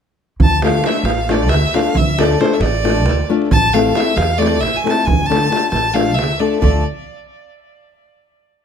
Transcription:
0.40 upright bass D2, violin A5, davul low
0.62 nylon-string guitar A3 D4 F4 A4, violin F5, davul high
0.73 davul high
0.84 nylon-string guitar A3 D4 F4 A4, violin E5, davul high
0.96 davul high
1.03 upright bass A1, violin F5, davul high
1.29 nylon-string guitar A3 D4 F4 A4, violin D5, davul high
1.39 davul high
1.49 upright bass D2, violin E5, davul high
1.74 nylon-string guitar A3 D4 F4 A4, violin F5, davul high
1.85 davul high
1.95 upright bass D2, violin E5, davul low
2.18 nylon-string guitar A3 D4 F4 A4, violin D5, davul high
2.30 davul high
2.40 nylon-string guitar A3 D4 F4 A4, violin C5, davul high
2.50 violin E5, davul high
2.60 upright bass A1, violin D5, davul high
2.84 nylon-string guitar A3 D4 F4 A4, davul high
2.96 davul high
3.06 upright bass D2, davul high
3.29 nylon-string guitar A3 D4 F4 A4
3.42 davul high
3.51 upright bass A1, violin A5, davul low
3.73 nylon-string guitar A3 C4 E4 A4, violin F5, davul high
3.86 davul high
3.95 nylon-string guitar A3 C4 E4 A4, violin E5, davul high
4.08 davul high
4.16 upright bass E2, violin F5, davul high
4.38 nylon-string guitar A3 C4 E4 A4, violin D5
4.42 davul high
4.52 davul high
4.60 upright bass A1, violin E5, davul high
4.76 violin G#5
4.84 nylon-string guitar A3 C4 E4 A4, davul high
4.90 violin A5
4.98 davul high
5.05 upright bass D2, violin G#5, davul low
5.21 davul high
5.26 nylon-string guitar A3 D4, violin A5
5.31 nylon-string guitar F4 A4, davul high
5.50 nylon-string guitar A3 D4 F4 A4, davul high
5.70 upright bass A1, violin A5, davul high
5.86 davul high
5.94 nylon-string guitar A3 D4 F4 A4, violin F5, davul high
6.08 davul high
6.14 upright bass D2, violin E5
6.19 davul high
6.30 davul high
6.39 nylon-string guitar A3 D4 F4 A4, violin D5
6.60 upright bass D2, nylon-string guitar A3 D4 F4 A4, violin D5, davul low

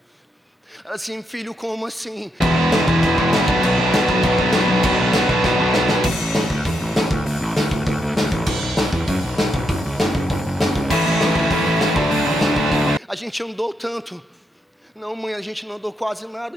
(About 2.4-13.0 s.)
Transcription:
Already playing: overdriven electric guitar B3
2.42 picked electric bass E1, overdriven electric guitar E2 B2, distorted electric guitar E3 G#3 B3 E4, kick, crash
2.57 picked electric bass E1, overdriven electric guitar E2 B2, distorted electric guitar E3 G#3 B3 E4
2.72 picked electric bass E1, overdriven electric guitar E2 B2, distorted electric guitar E3 G#3 B3 E4, snare, crash
2.87 overdriven electric guitar E2 B2, picked electric bass E2, distorted electric guitar E3 G#3 B3 E4, kick
3.03 picked electric bass E1, overdriven electric guitar E2 B2, distorted electric guitar E3 G#3 B3 E4, kick, crash
3.18 picked electric bass E1, overdriven electric guitar E2 B2, distorted electric guitar E3 G#3 B3 E4, kick
3.33 picked electric bass A#1, overdriven electric guitar E2 B2, distorted electric guitar E3 G#3 B3 E4, snare, crash
3.47 picked electric bass B1, distorted electric guitar B2 F#3 B3 D4, kick
3.62 picked electric bass B1, distorted electric guitar B2 F#3 B3 D4, crash
3.78 picked electric bass B1, distorted electric guitar B2 F#3 B3 D4
3.93 picked electric bass B1, distorted electric guitar B2 F#3 B3 D4, snare, crash
4.09 picked electric bass B1, distorted electric guitar B2 F#3 B3 D4, kick
4.23 picked electric bass B1, distorted electric guitar B2 F#3 B3 D4, kick, crash
4.39 picked electric bass B1, distorted electric guitar B2 F#3 B3 D4, kick
4.52 picked electric bass B1, distorted electric guitar B2 F#3 B3 D4, snare, crash
4.68 picked electric bass B1, distorted electric guitar B2 F#3 B3 D4
4.83 picked electric bass B1, distorted electric guitar B2 F#3 B3 D4, kick, crash
4.99 picked electric bass B1, distorted electric guitar B2 F#3 B3 D4
5.13 picked electric bass B1, distorted electric guitar B2 F#3 B3 D4, snare, crash
5.29 picked electric bass B2, distorted electric guitar B2 F#3 B3 D4, kick
5.44 picked electric bass B1, distorted electric guitar B2 F#3 B3 D4, kick, snare
5.60 picked electric bass B1, distorted electric guitar B2 F#3 B3 D4
5.74 picked electric bass B1, distorted electric guitar B2 F#3 B3 D4, snare
5.88 picked electric bass B1, distorted electric guitar B2 F#3 B3 D4, snare
6.04 picked electric bass A1, kick, crash
6.20 picked electric bass A1
6.35 picked electric bass A1, snare, open hi-hat
6.50 picked electric bass D2, kick
6.65 picked electric bass E2, kick, open hi-hat
6.81 picked electric bass A1
6.95 picked electric bass A1, snare, open hi-hat
7.11 picked electric bass D2, kick
7.26 picked electric bass D2, open hi-hat
7.41 picked electric bass A1
7.56 picked electric bass D2, snare, open hi-hat
7.71 picked electric bass D2, kick
7.87 picked electric bass D2, kick, open hi-hat
8.02 picked electric bass D2
8.17 picked electric bass D2, snare, open hi-hat
8.32 picked electric bass A1, kick
8.46 picked electric bass B1, kick, crash
8.62 picked electric bass B1
8.77 picked electric bass B1, snare, open hi-hat
8.93 picked electric bass E2, kick
9.07 picked electric bass F#2, kick, open hi-hat
9.24 picked electric bass B1
9.38 picked electric bass B1, snare, open hi-hat
9.53 picked electric bass B1, kick
9.69 picked electric bass F#1, kick, open hi-hat
9.86 picked electric bass C#2
10.00 picked electric bass F#1, snare, open hi-hat
10.15 picked electric bass F#1, kick
10.30 picked electric bass F#1, kick, open hi-hat
10.46 picked electric bass F#1
10.60 picked electric bass F#1, snare, open hi-hat
10.76 picked electric bass C#2, kick
10.90 picked electric bass A1, distorted electric guitar A2 E3 A3 C#4 E4, kick, crash
11.06 picked electric bass A1, distorted electric guitar A2 E3 A3 C#4 E4
11.20 picked electric bass A1, distorted electric guitar A2 E3 A3 C#4 E4, snare, open hi-hat
11.35 picked electric bass D2, distorted electric guitar A2 E3 A3 C#4 E4, kick
11.50 picked electric bass E2, distorted electric guitar A2 E3 A3 C#4 E4, kick, open hi-hat
11.66 picked electric bass A1, distorted electric guitar A2 E3 A3 C#4 E4
11.81 picked electric bass A1, distorted electric guitar A2 E3 A3 C#4 E4, snare, open hi-hat
11.96 picked electric bass D2, distorted electric guitar D3 F#3 A3 D4, kick
12.10 picked electric bass D2, distorted electric guitar D3 F#3 A3 D4, open hi-hat
12.25 picked electric bass A1, distorted electric guitar D3 F#3 A3 D4
12.41 picked electric bass D2, distorted electric guitar D3 F#3 A3 D4, snare, open hi-hat
12.56 picked electric bass D2, distorted electric guitar D3 F#3 A3 D4, kick
12.71 picked electric bass D2, distorted electric guitar D3 F#3 A3 D4, kick, open hi-hat
12.87 picked electric bass D2, distorted electric guitar D3 F#3 A3 D4

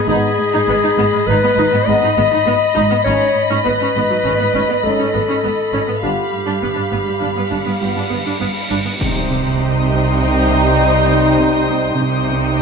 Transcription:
Already playing: violin section D#6 G#6
0.08 double bass section G#1, cello section G#2, french horn section B3 D#4, viola section D#4, clarinet G#4, violin section D#5 B5
0.39 cello section G#2
0.53 cello section G#2, viola section D#4
0.68 double bass section G#1, cello section G#2, viola section B3
0.83 cello section G#2, viola section D#4
0.98 double bass section G#1, cello section G#2, viola section B3
1.13 cello section G#2, viola section G#3
1.27 double bass section G#1, cello section G#2, viola section D#4, clarinet B4
1.44 cello section G#2, viola section B3
1.48 violin section A6
1.57 double bass section G#1, cello section G#2, viola section D#4
1.73 cello section G#2, viola section B3
1.87 double bass section G#1, cello section G#2 G#3, viola section G#3, french horn section B3 D#4, clarinet D#5
2.02 cello section G#2, viola section D#4
2.17 double bass section G#1, cello section G#2 G#3, viola section B3
2.32 cello section G#2, viola section D#4
2.46 double bass section G#1, cello section G#2, viola section B3
2.75 double bass section G#1, cello section G#2, viola section D#4
2.90 cello section G#2, viola section B3
3.04 double bass section G#1, cello section G#2, viola section C#4, french horn section C#4, clarinet C#5
3.08 french horn section D#4
3.37 cello section G#2
3.50 cello section G#2, viola section C#4
3.64 double bass section G#1, cello section G#2, viola section B3, clarinet B4
3.81 cello section G#2, viola section C#4
3.96 double bass section G#1, cello section G#2, viola section B3
4.11 cello section G#2, viola section F#3
4.25 double bass section G#1, cello section G#2, viola section C#4
4.38 cello section G#2, viola section B3
4.54 double bass section G#1, cello section G#2, viola section C#4
4.69 cello section G#2, viola section B3
4.84 double bass section G#1, cello section G#2 G#3, viola section F#3, french horn section C#4 D#4, clarinet A4
4.99 cello section G#2, viola section C#4
5.14 double bass section G#1, cello section G#2 G#3, viola section B3
5.29 cello section G#2, viola section C#4
5.44 double bass section G#1, cello section G#2, viola section B3
5.73 double bass section G#1, cello section G#2, viola section C#4
5.88 cello section G#2, viola section B3
6.02 double bass section G1, cello section G2, french horn section B3 F4, viola section D4, clarinet G4, violin section F5 B5, cymbal swell
6.33 cello section G2
6.46 cello section G2, viola section D4
6.61 double bass section G1, cello section G2, viola section B3
6.76 cello section G2, viola section D4
6.91 double bass section G1, cello section G2, viola section B3
7.06 cello section G2, viola section G3
7.21 double bass section G1, cello section G2, viola section D4
7.37 cello section G2, viola section B3
7.50 double bass section G1, cello section G2, viola section D4
7.66 cello section G2, viola section B3
7.81 double bass section G1, cello section G2 G3, viola section G3, french horn section B3 F4
7.96 cello section G2, viola section D4
8.10 double bass section G1, cello section G2 G3, viola section B3
8.26 cello section G2, viola section D4
8.40 double bass section G1, cello section G2, viola section B3
8.70 double bass section G1, cello section G2, viola section D4
8.85 cello section G2, viola section B3
8.99 double bass section C2, cello section C3, french horn section G3 D#4, viola section D#4, violin section C5 G5 C6, impact
9.31 cello section C3
9.60 cello section C4, violin section D#6
9.91 cello section C3
10.20 cello section C3, violin section G6
10.50 cello section C3
10.79 cello section C3
11.09 cello section C4
11.38 cello section C3
11.69 cello section C4
11.98 double bass section C2, cello section C3, french horn section G3 D#4, viola section D#4, violin section C5 G5
12.28 cello section C3
12.58 cello section C4

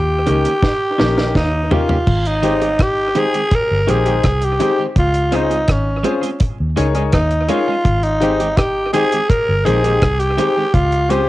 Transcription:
Already playing: fingered electric bass D#2, tenor saxophone G4
0.26 fingered electric bass C#2, clean electric guitar D#3 A#3 C#4 G4, grand piano C#4 D#4 G4 A#4, closed hi-hat, high bongo, low bongo
0.45 clean electric guitar D#3 A#3 C#4 G4, closed hi-hat
0.63 kick, snare
0.98 fingered electric bass A#1, clean electric guitar D#3 A#3 C#4 G4, grand piano C#4 D#4 G4 A#4, snare
1.16 clean electric guitar D#3 A#3 C#4 G4, grand piano C#4 D#4 G4 A#4, snare, high bongo
1.35 fingered electric bass D#2, tenor saxophone D#4, kick, snare
1.70 clean electric guitar D#3 A#3 C#4 G4, grand piano C#4 D#4 G4 A#4, tenor saxophone F4, floor tom, high bongo, low bongo
1.89 clean electric guitar D#3 A#3 C#4 G4, grand piano G4 A#4, floor tom
2.07 fingered electric bass G#1, kick, crash
2.25 tenor saxophone D#4, closed hi-hat
2.42 clean electric guitar D#3 G#3 C4 G4, grand piano D#4 G4 G#4 C5, closed hi-hat, high bongo
2.61 clean electric guitar D#3 G#3 C4 G4, closed hi-hat, high bongo
2.79 tenor saxophone G4, kick, cross-stick, closed hi-hat
3.15 clean electric guitar D#3 G#3 C4 G4, grand piano D#4 G4 G#4 C5, tenor saxophone G#4, closed hi-hat, high bongo, low bongo
3.33 clean electric guitar D#3 G#3 C4 G4, closed hi-hat
3.51 tenor saxophone A#4, kick, closed hi-hat
3.71 fingered electric bass G1
3.87 fingered electric bass A#1, clean electric guitar D#3 G#3 C4 G4, grand piano D#4 G4 G#4 C5, tenor saxophone G#4, closed hi-hat
4.05 clean electric guitar D#3 G#3 C4 G4, grand piano D#4 G4 G#4 C5, closed hi-hat
4.24 fingered electric bass C2, kick, cross-stick, closed hi-hat
4.42 tenor saxophone G4, closed hi-hat
4.59 clean electric guitar D#3 G#3 C4 G4, grand piano D#4 G4 G#4 C5, closed hi-hat, high bongo, low bongo
4.77 clean electric guitar D#3 G#3 C4 G4, grand piano G#4 C5
4.96 fingered electric bass C#2, tenor saxophone F4, kick, closed hi-hat
5.14 closed hi-hat
5.31 clean electric guitar G#3 C4 F4 G#4, grand piano C#4 F4 G#4 C5, tenor saxophone D#4, closed hi-hat, high bongo
5.49 clean electric guitar G#3 C4 F4 G#4, closed hi-hat, high bongo
5.68 fingered electric bass G#1, tenor saxophone C#4, kick, cross-stick, closed hi-hat
6.03 clean electric guitar G#3 C4 F4 G#4, grand piano C#4 F4 G#4 C5, closed hi-hat, high bongo, low bongo
6.22 clean electric guitar G#3 C4 F4 G#4, closed hi-hat
6.40 kick, closed hi-hat
6.60 fingered electric bass D#2
6.76 fingered electric bass C#2, clean electric guitar G#3 C#4 D#4 G#4, grand piano D#4 G#4 A#4 C#5, closed hi-hat
6.94 clean electric guitar G#3 C#4 D#4 G#4, grand piano D#4 G#4 A#4 C#5, closed hi-hat
7.12 fingered electric bass D#2, tenor saxophone D#4, kick, cross-stick, closed hi-hat
7.31 closed hi-hat
7.48 clean electric guitar G#3 C#4 D#4 G#4, grand piano D#4 G#4 A#4 C#5, tenor saxophone F4, closed hi-hat, high bongo, low bongo
7.67 clean electric guitar G#3 C#4 D#4 G#4
7.85 fingered electric bass G#1, kick, closed hi-hat
8.03 tenor saxophone D#4, closed hi-hat
8.20 clean electric guitar D#3 G#3 C4 G4, grand piano D#4 G4 G#4 C5, closed hi-hat, high bongo
8.40 clean electric guitar D#3 G#3 C4 G4, closed hi-hat, high bongo
8.57 tenor saxophone G4, kick, cross-stick, closed hi-hat
8.93 clean electric guitar D#3 G#3 C4 G4, grand piano D#4 G4 G#4 C5, tenor saxophone G#4, closed hi-hat, high bongo, low bongo
9.12 clean electric guitar D#3 G#3 C4 G4, closed hi-hat
9.29 tenor saxophone A#4, kick, closed hi-hat
9.49 fingered electric bass G1
9.65 fingered electric bass A#1, clean electric guitar D#3 G#3 C4 G4, grand piano D#4 G4 G#4 C5, tenor saxophone G#4, closed hi-hat
9.83 clean electric guitar D#3 G#3 C4 G4, grand piano D#4 G4 G#4 C5, closed hi-hat
10.02 fingered electric bass C2, kick, cross-stick, closed hi-hat
10.20 tenor saxophone G4, closed hi-hat
10.37 clean electric guitar D#3 G#3 C4 G4, grand piano D#4 G4 G#4 C5, closed hi-hat, high bongo, low bongo
10.56 clean electric guitar D#3 G#3 C4 G4, grand piano G#4 C5
10.74 fingered electric bass C#2, tenor saxophone F4, kick, closed hi-hat
10.92 closed hi-hat
11.09 clean electric guitar G#3 C4 F4 G#4, grand piano C#4 F4 G#4 C5, tenor saxophone G4, closed hi-hat, high bongo

